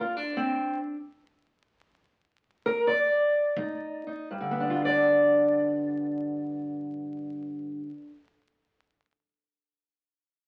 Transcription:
Already playing: D5
0.00 F4
0.17 D4
0.37 C4
2.66 A#4
2.87 D5
3.57 G#2 D#4, kick
4.07 D#4
4.31 G2
4.41 D3
4.51 B3
4.60 D4
4.70 F4
4.85 D5

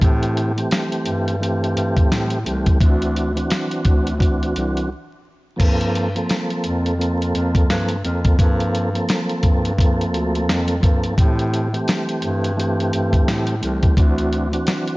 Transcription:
0.00 A2 E3 A3 C4 G4, kick, closed hi-hat
0.23 closed hi-hat
0.37 closed hi-hat
0.56 E3 A3 C4 G4, closed hi-hat
0.71 snare, closed hi-hat
0.92 closed hi-hat
1.06 G2, closed hi-hat
1.28 closed hi-hat
1.40 E3 A3 C4 G4, closed hi-hat
1.64 closed hi-hat
1.76 G2, closed hi-hat
1.97 kick, closed hi-hat
2.11 A2, snare, closed hi-hat
2.30 closed hi-hat
2.44 C2 E3 A3 C4 G4, closed hi-hat
2.66 kick, closed hi-hat
2.80 D2 E3 C4 D4 F#4, kick, closed hi-hat
3.02 closed hi-hat
3.16 closed hi-hat
3.35 E3 C4 D4 F#4, closed hi-hat
3.50 snare, closed hi-hat
3.71 closed hi-hat
3.85 D2, kick, closed hi-hat
4.07 closed hi-hat
4.18 E3 C4 D4 F#4, kick
4.22 closed hi-hat
4.43 closed hi-hat
4.56 C2, closed hi-hat
4.77 closed hi-hat
5.56 G2 F3 A#3 C4 A4, kick, crash
5.61 closed hi-hat
5.81 closed hi-hat
5.95 closed hi-hat
6.15 F3 A#3 C4 A4, closed hi-hat
6.29 snare, closed hi-hat
6.50 closed hi-hat
6.64 F2, closed hi-hat
6.86 closed hi-hat
6.97 F3 A#3 C4 A4, closed hi-hat
7.22 closed hi-hat
7.35 F2, closed hi-hat
7.55 kick, closed hi-hat
7.70 G2, snare, closed hi-hat
7.89 closed hi-hat
8.04 F2 F3 A#3 C4 A4, closed hi-hat
8.25 kick, closed hi-hat
8.38 G2 F3 A#3 C4 A4, kick, closed hi-hat
8.60 closed hi-hat
8.75 closed hi-hat
8.93 F3 A#3 C4 A4, closed hi-hat
9.09 snare, closed hi-hat
9.29 closed hi-hat
9.43 G2, kick, closed hi-hat
9.65 closed hi-hat
9.77 F3 A#3 C4 A4, kick, closed hi-hat
10.01 closed hi-hat
10.14 D2, closed hi-hat
10.35 closed hi-hat
10.49 F2, snare, closed hi-hat
10.68 closed hi-hat
10.80 G2 F3 A#3 C4 A4, kick, closed hi-hat
11.04 closed hi-hat
11.17 A2 E3 A3 C4 G4, kick, closed hi-hat
11.39 closed hi-hat
11.54 closed hi-hat
11.73 E3 A3 C4 G4, closed hi-hat
11.88 snare, closed hi-hat
12.09 closed hi-hat
12.22 G2, closed hi-hat
12.44 closed hi-hat
12.56 E3 A3 C4 G4, closed hi-hat
12.80 closed hi-hat
12.93 G2, closed hi-hat
13.13 kick, closed hi-hat
13.28 A2, snare, closed hi-hat
13.47 closed hi-hat
13.60 C2 E3 A3 C4 G4, closed hi-hat
13.83 kick, closed hi-hat
13.97 D2 E3 C4 D4 F#4, kick, closed hi-hat
14.18 closed hi-hat
14.33 closed hi-hat
14.52 E3 C4 D4 F#4, closed hi-hat
14.67 snare, closed hi-hat
14.88 closed hi-hat

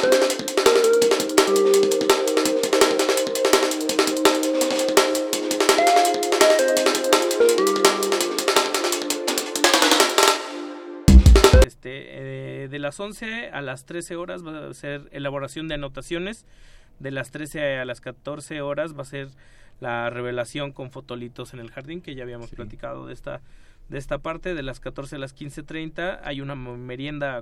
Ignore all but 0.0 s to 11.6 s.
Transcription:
Already playing: D#4 G4 A#4 C5
0.03 C5, kick
0.12 snare, closed hi-hat
0.21 snare, closed hi-hat
0.30 closed hi-hat
0.39 kick
0.48 closed hi-hat
0.57 snare
0.66 A#4, snare, closed hi-hat
0.75 snare
0.84 A#4, closed hi-hat
0.93 closed hi-hat
1.01 kick, closed hi-hat
1.11 snare
1.20 kick, closed hi-hat
1.29 closed hi-hat
1.37 snare, closed hi-hat
1.47 G4, closed hi-hat
1.56 closed hi-hat
1.65 snare
1.74 closed hi-hat
1.83 kick, closed hi-hat
1.91 closed hi-hat
2.01 kick, closed hi-hat
2.10 snare, closed hi-hat
2.27 closed hi-hat
2.37 snare
2.45 kick, closed hi-hat
2.55 snare
2.63 kick, closed hi-hat
2.73 snare, closed hi-hat
2.81 snare, closed hi-hat
2.91 kick
2.99 snare, closed hi-hat
3.09 snare, closed hi-hat
3.17 closed hi-hat
3.27 kick
3.35 closed hi-hat
3.45 snare
3.53 snare, closed hi-hat
3.63 snare
3.71 closed hi-hat
3.81 closed hi-hat
3.89 F4 G#4, kick, closed hi-hat
3.99 snare
4.07 kick, closed hi-hat
4.17 closed hi-hat
4.25 snare, closed hi-hat
4.35 closed hi-hat
4.43 closed hi-hat
4.53 snare
4.61 snare, closed hi-hat
4.71 kick, snare, closed hi-hat
4.75 snare, closed hi-hat
4.79 closed hi-hat
4.88 kick, closed hi-hat
4.97 snare, closed hi-hat
5.15 closed hi-hat
5.33 kick, closed hi-hat
5.42 snare
5.51 kick, closed hi-hat
5.60 snare, closed hi-hat
5.69 snare, closed hi-hat
5.78 F5, kick
5.87 snare, closed hi-hat
5.96 snare, closed hi-hat
6.05 closed hi-hat
6.14 kick
6.23 closed hi-hat
6.32 snare
6.40 D#5, snare, closed hi-hat
6.50 snare
6.59 C5, closed hi-hat
6.68 closed hi-hat
6.77 kick, closed hi-hat
6.86 snare
6.95 kick, closed hi-hat
7.04 closed hi-hat
7.12 snare, closed hi-hat
7.22 closed hi-hat
7.31 closed hi-hat
7.40 A#4, snare
7.49 D4 A4, closed hi-hat
7.58 G4, kick, closed hi-hat
7.67 closed hi-hat
7.76 kick, closed hi-hat
7.85 snare, closed hi-hat
8.03 closed hi-hat
8.12 snare
8.21 kick, closed hi-hat
8.30 snare
8.38 kick, closed hi-hat
8.48 snare, closed hi-hat
8.56 snare, closed hi-hat
8.66 kick
8.74 snare, closed hi-hat
8.84 snare, closed hi-hat
8.92 G4, closed hi-hat
9.02 kick
9.10 kick, closed hi-hat
9.27 kick, snare, closed hi-hat
9.38 kick, snare, closed hi-hat
9.46 closed hi-hat
9.56 kick, closed hi-hat
9.64 snare, closed hi-hat
9.73 snare, closed hi-hat
9.82 snare, closed hi-hat
9.91 snare, closed hi-hat
10.00 snare, closed hi-hat
10.09 closed hi-hat
10.18 snare, closed hi-hat
10.23 snare, closed hi-hat
10.28 snare, closed hi-hat
11.08 C2 C4 D#4 G4 A#4, kick, closed hi-hat
11.18 snare
11.26 kick, closed hi-hat
11.35 snare, closed hi-hat
11.44 snare, closed hi-hat
11.53 C5, kick

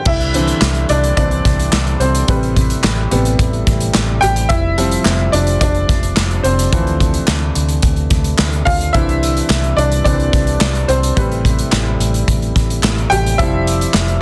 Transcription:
0.05 C2 D3 G3 C4 E4 E5, kick, crash
0.20 closed hi-hat
0.34 D3 E3 C4, closed hi-hat
0.48 closed hi-hat
0.61 C2, snare, clap
0.75 closed hi-hat
0.89 C2 D4 D5, closed hi-hat
1.04 closed hi-hat
1.17 C2 D3 E3 C4 D4 D5, kick, closed hi-hat
1.31 closed hi-hat
1.45 C2, kick, snare, closed hi-hat
1.60 closed hi-hat
1.72 C2, snare, clap
1.87 closed hi-hat
2.00 C2 C4 C5, closed hi-hat
2.15 closed hi-hat
2.27 A1 C3 G3 A3 E4 B4, kick, closed hi-hat
2.43 closed hi-hat
2.56 kick, closed hi-hat
2.70 closed hi-hat
2.83 A1, snare, clap
3.11 A1 C3 G3 B3, closed hi-hat
3.25 closed hi-hat
3.39 A1, kick, closed hi-hat
3.53 closed hi-hat
3.67 A1, kick, snare, closed hi-hat
3.80 closed hi-hat
3.94 A1, snare, clap
4.21 A1 G4 G5, closed hi-hat
4.36 closed hi-hat
4.49 F1 F3 E4 E5, kick, closed hi-hat
4.78 F3 G3 C4, closed hi-hat
4.91 closed hi-hat
5.05 F1, snare, clap
5.32 F1 D4 D5, closed hi-hat
5.47 closed hi-hat
5.61 F1 D4 D5, kick, closed hi-hat
5.75 closed hi-hat
5.89 F1, kick, snare, closed hi-hat
6.03 closed hi-hat
6.16 F1, snare, clap
6.31 closed hi-hat
6.43 F1 C4 C5, closed hi-hat
6.59 closed hi-hat
6.71 D2 E3 F3 A3 C4 D4, kick, closed hi-hat
6.87 closed hi-hat
7.00 kick, closed hi-hat
7.14 closed hi-hat
7.28 D2, snare, clap
7.55 D2, closed hi-hat
7.69 closed hi-hat
7.82 D2, kick, closed hi-hat
7.96 closed hi-hat
8.10 D2, kick, snare, closed hi-hat
8.24 closed hi-hat
8.38 D2, snare, clap
8.53 closed hi-hat
8.65 D2 F4 F5, kick, open hi-hat
8.81 closed hi-hat
8.93 C2 C3 D3 E3 G3 C4 D4 E4 E5, kick, closed hi-hat
9.09 closed hi-hat
9.23 closed hi-hat
9.37 closed hi-hat
9.49 C2, snare, clap
9.64 closed hi-hat
9.77 C2 D4 D5, closed hi-hat
9.92 closed hi-hat
10.04 C2 D3 E3 C4 D4 D5, kick, closed hi-hat
10.20 closed hi-hat
10.33 C2, kick, snare, closed hi-hat
10.47 closed hi-hat
10.61 C2, snare, clap
10.75 closed hi-hat
10.88 C2 C4 C5, closed hi-hat
11.03 closed hi-hat
11.15 A1 C3 G3 A3 E4 B4, kick, closed hi-hat
11.32 closed hi-hat
11.45 kick, closed hi-hat
11.59 closed hi-hat
11.72 A1, snare, clap
12.00 A1, closed hi-hat
12.14 closed hi-hat
12.28 A1, kick, closed hi-hat
12.42 closed hi-hat
12.56 A1, kick, snare, closed hi-hat
12.70 closed hi-hat
12.82 A1, snare, clap
12.98 closed hi-hat
13.10 A1 G4 G5, closed hi-hat
13.26 closed hi-hat
13.38 F1 F3 G3 C4 E4 G4 E5, kick, closed hi-hat
13.67 closed hi-hat
13.81 closed hi-hat
13.94 F1, snare, clap
14.08 closed hi-hat

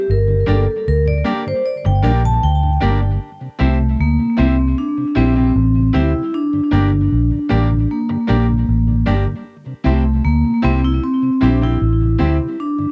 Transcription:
0.09 G1 A#4
0.28 G2 D3
0.47 G1 G3 A#3 D4 G4 A4 A#4 D5
0.88 D2 A#4
1.06 G2 D3 D5
1.24 G3 A#3 D4 G4 A#4 D5
1.46 G2 D3 C5
1.66 D5
1.85 G1 G2 D3 G5, muted clean electric guitar stroke
2.02 A#1 G3 A#3 D4 G4 A#4 D5
2.24 G2 D3 D4 G4 A5
2.43 D2 G5
2.63 G2 D3
2.80 G1 G3 A#3 D4 G4 A#4 D5
3.01 G2 D3 D4 G4
3.41 C3
3.59 C2 G3 A3 C4 E4 G4 C5 E5
3.81 C3
4.00 D2 A#3
4.20 C3
4.37 C2 G3 C4 E4 G4 C5 E5
4.58 C3
4.78 D4
4.98 C3
5.15 A#1 G3 C4 E4 G4 C5 E5
5.35 C3 C4 E4 G4, muted clean electric guitar stroke
5.56 A1
5.75 C3
5.93 D2 G3 C4 E4 G4 C5 E5
6.14 C3 E4 G4
6.34 D4
6.53 G2 D3
6.71 G1 G3 A#3 D4 G4 A#4 D5
6.92 G2 D3
7.12 A#1
7.31 G2 D3
7.49 A1 G3 A#3 D4 G4 A#4 D5
7.71 G2 D3
7.91 A#3
8.09 G2 D3 D4 G4, muted clean electric guitar stroke
8.27 A#1 G3 A#3 D4 G4 A#4 D5
8.49 G2 D3
8.69 A1
8.88 G2 D3
9.06 G1 G3 A#3 D4 G4 A#4 D5
9.27 G2 D3
9.66 C3
9.84 C2 G3 A3 C4 E4 G4 C5
10.05 C3
10.25 D2 A#3
10.45 C3
10.62 C2 G3 C4 E4 G4 C5
10.83 C3 E4
11.04 C4
11.22 C3
11.41 A#1 G3 C4 D4 E4 G4 C5
11.61 C3 C4 E4 G4, muted clean electric guitar stroke
11.81 A1
12.01 C3
12.19 D2 G3 C4 E4 G4 C5
12.40 C3 E4 G4
12.60 D4
12.79 G2 D3

